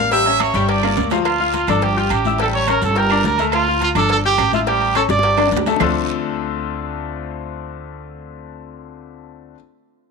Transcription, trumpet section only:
Already playing: F5
0.12 E5 E6
0.40 C#5 C#6
0.68 D5 D6

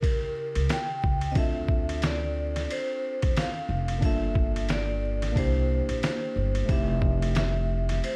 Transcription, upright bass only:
0.56 C#2
1.04 C#2
1.36 D2
3.23 E2
3.69 F1
4.02 G1
5.36 C2
5.89 A#1
6.36 G1
6.69 F1

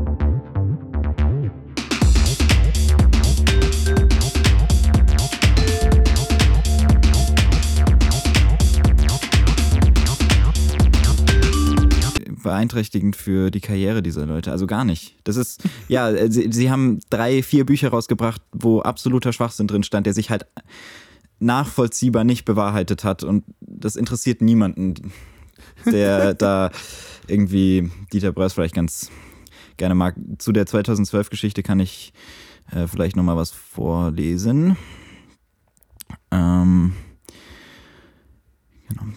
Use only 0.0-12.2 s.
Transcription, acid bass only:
0.06 D2
0.20 D2
0.31 D3
0.55 G2
0.69 F3
0.93 D2
1.04 D2
1.18 D2
1.28 D3
1.42 F2
2.01 D2
2.15 D2
2.26 D3
2.50 G2
2.64 F3
2.88 D2
2.99 D2
3.13 D2
3.23 D3
3.48 G2
3.62 F3
3.86 D2
3.97 D2
4.10 D2
4.21 D3
4.45 G2
4.59 F3
4.84 D2
4.94 D2
5.08 D2
5.19 D3
5.43 G2
5.57 F3
5.81 D2
5.92 D2
6.05 D2
6.16 D3
6.40 G2
6.54 F3
6.79 D2
6.89 D2
7.03 D2
7.14 D3
7.38 G2
7.52 F3
7.76 D2
8.01 D2
8.11 D3
8.36 G2
8.49 F3
8.74 D2
8.84 D2
8.98 D2
9.09 D3
9.33 G2
9.47 F3
9.71 D2
9.82 D2
9.96 D2
10.06 D3
10.31 G2
10.45 F3
10.69 D2
10.80 D2
10.93 D2
11.04 D3
11.28 G2
11.42 F3
11.67 D2
11.77 D2
11.91 D2
12.02 D3

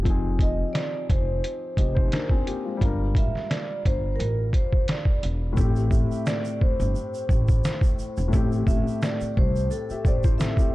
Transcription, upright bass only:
Already playing: F1
1.10 F1
1.77 F1
2.81 G1
3.15 A1
3.85 G1
4.19 A1
5.23 E1
5.57 A1
6.80 G1
7.29 A1
8.18 E1
8.33 A1
8.67 A1
9.21 muted upright bass stroke
9.37 C2
9.90 muted upright bass stroke
10.05 A1

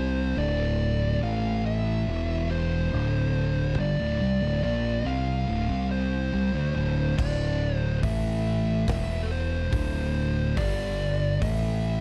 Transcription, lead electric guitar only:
Already playing: C5
0.38 D5
1.23 F5
1.66 E5
2.51 C5
3.80 D5
4.63 D5
5.07 F5
5.91 C5
7.18 D5
7.76 C5
8.04 E5
8.90 E5
9.23 A4
9.31 C5
10.57 D5
11.43 E5

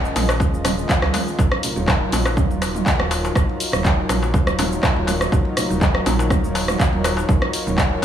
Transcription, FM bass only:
Already playing: D#1
0.16 A#1
0.54 D#1
1.03 C#2
1.39 D#1
1.76 D#1
2.12 A#1
2.50 D#1
3.00 D#1
3.36 D#1
3.73 D#1
4.10 A#1
4.48 D#1
4.97 D#1
5.32 D#1
5.70 D#1
6.06 A#1
6.44 D#1
6.93 D#1
7.29 D#1
7.67 D#1

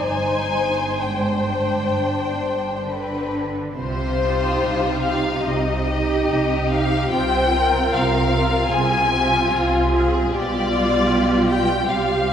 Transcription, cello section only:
0.06 G2
1.01 G#2
1.94 G2
2.87 D3
3.77 C3
4.62 C3
5.46 C3
6.30 C3
7.12 C3
7.92 C3
8.72 C3
9.52 C3
10.33 B2
11.91 C3

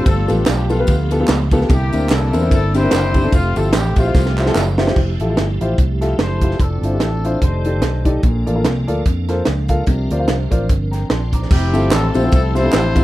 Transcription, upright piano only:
0.05 G2
0.28 B3 F4 G4 A4
0.70 B3 F4 G4 A4
0.80 B3 F4 G4 B4
1.12 B3 F4 G4 A4
1.20 B3 F4 G4 A4
1.52 B3 F4 G4 A4
1.62 B3 G4
1.70 C3
1.93 C4 D4 E4 A#4
2.33 C4 D4 E4 A#4
2.42 C4 D4 E4 A#4
2.75 C4 D4 E4 G4
2.83 C4 D4 E4 A#4
3.15 C4 D4 E4 G4
3.24 C4 D4 E4 A4
3.57 E4 F4 G4 A4
3.98 E4 F4 G4 C5
4.07 E4 F4 G4 C5
4.39 E4 F4 G4 C5
4.47 E4 F4 G4 A4
4.79 E4 F4 G4 C5
4.89 E4 F4 G4 C5
5.21 E4 F4 G4 A4
5.30 E4 F4 G4 A4
5.61 E4 F4 G4 C5
6.01 E4 F4 G4 A4
6.43 E4 F4 G4 C5
6.83 D4 E4 F4 C5
6.93 D4 E4 F4 G4
7.25 D4 E4 F4 C5
7.65 D#4 G4 A4 D5
8.05 D#4 G4 A4 D5
8.24 A#2
8.46 F4 A4 A#4 D5
8.55 F4 A4 A#4 F5
8.87 F4 A4 A#4 D5
9.29 F4 A4 A#4 C5
9.69 F4 A4 A#4 F5
9.88 C3
10.11 F4 A#4 C5 D5
10.19 F4 A#4 C5 F5
10.51 F4 A#4 C5 D5
10.91 G5 A#5
11.09 A5 C6
11.33 A#5 D6
11.73 C4 E4 F4 G4 A4
12.15 C4 E4 F4 G4 C5
12.24 C4 E4 F4 G4 C5
12.55 C4 E4 F4 G4 C5
12.63 C4 E4 F4 G4 A4
12.95 C4 E4 F4 G4 C5

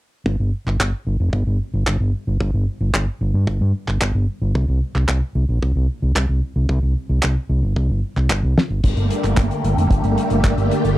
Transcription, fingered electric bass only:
0.26 G1
0.40 G1
0.67 G1
0.80 G1
1.07 G1
1.20 F1
1.33 G1
1.47 G1
1.74 G1
1.87 G1
2.00 G1
2.27 G1
2.40 G1
2.54 G1
2.81 G1
2.94 G1
3.21 G1
3.34 G2
3.47 G1
3.61 G2
3.88 G1
4.01 G1
4.15 G1
4.42 G1
4.55 C2
4.68 C2
4.95 C2
5.08 C2
5.35 C2
5.49 A#1
5.62 C2
5.75 C2
6.02 C2
6.15 C2
6.29 C2
6.56 C2
6.69 C2
6.83 C2
7.09 C2
7.24 C2
7.49 C2
7.63 G1
7.76 C2
7.90 G1
8.17 C2
8.30 G1
8.43 C2
8.70 G1
8.84 G1
8.97 G1
9.24 G1
9.37 G1
9.64 G1
9.77 F1
9.91 G1
10.04 G1
10.31 G1
10.44 G1
10.58 G1
10.84 G1

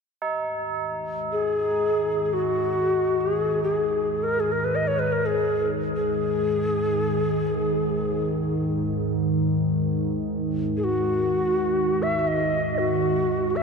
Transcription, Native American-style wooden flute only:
1.32 G#4
2.26 G#4
2.33 F#4
3.21 G#4
3.63 G#4
4.23 A#4
4.40 G#4
4.52 A#4
4.64 B4
4.75 D#5
4.87 C#5
4.99 B4
5.12 A#4
5.26 G#4
5.96 G#4
10.77 G#4
10.84 F#4
12.03 E5
12.19 E5
12.27 D#5
12.78 F#4
13.50 F#4
13.56 E5

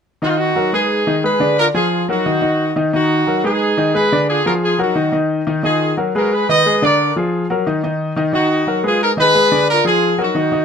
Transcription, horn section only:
0.23 D#4 F#4
0.29 F4
0.37 D#4 F#4
0.74 D#4 G#4
1.25 G#4 B4
1.59 F4 A#4
1.75 F4 G#4
2.10 D#4 F#4
2.95 D#4 F#4
3.45 D#4 G#4
3.95 G#4 B4
4.30 F4 G#4
4.46 F#4 A#4
4.63 F4 G#4
4.81 D#4 F#4
5.65 F4 G#4
6.17 F#4 A#4
6.33 G#4 B4
6.49 B4 D#5
6.84 A#4 D5
8.35 D#4 F#4
8.86 F4 G#4
9.03 D#4 A#4
9.21 G#4 B4
9.70 F4 A#4
9.88 F4 G#4
10.22 D#4 F#4

